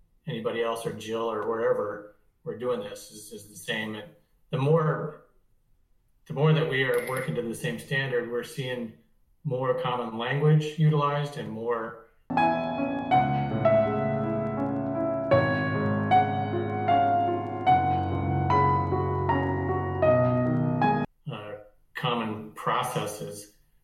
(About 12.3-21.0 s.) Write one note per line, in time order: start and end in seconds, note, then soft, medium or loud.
12.30 13.12 A1 soft
12.30 13.18 E2 soft
12.30 13.19 E3 soft
12.30 12.64 C#4 soft
12.30 13.19 E5 medium
12.30 13.19 A5 medium
12.37 13.00 E4 soft
12.37 13.14 G#5 medium
12.78 13.16 C#4 soft
13.11 15.29 C#2 soft
13.11 13.68 F#5 medium
13.51 14.09 A2 soft
13.65 15.32 E5 medium
13.86 14.44 C#3 soft
14.23 14.81 E4 soft
14.57 15.18 C#4 soft
14.95 15.34 E4 soft
15.31 17.65 G#1 medium
15.31 16.14 C#5 medium
15.74 16.39 G#2 soft
16.11 16.76 C#3 soft
16.11 16.90 F#5 medium
16.53 17.14 F4 soft
16.88 17.53 C#4 soft
16.88 17.69 F5 medium
17.28 17.69 F4 soft
17.67 20.00 F#1 soft
17.67 18.53 F#5 medium
18.11 18.78 C#2 soft
18.50 19.14 C#3 soft
18.50 19.28 B5 medium
18.92 19.52 F#4 soft
19.29 19.90 C#4 soft
19.29 20.05 A#5 medium
19.69 20.06 F#4 soft
20.02 21.05 B1 soft
20.02 20.83 D#5 medium
20.46 21.05 D#3 soft
20.82 21.05 G#3 soft
20.82 21.05 G#4 soft
20.82 21.05 G#5 medium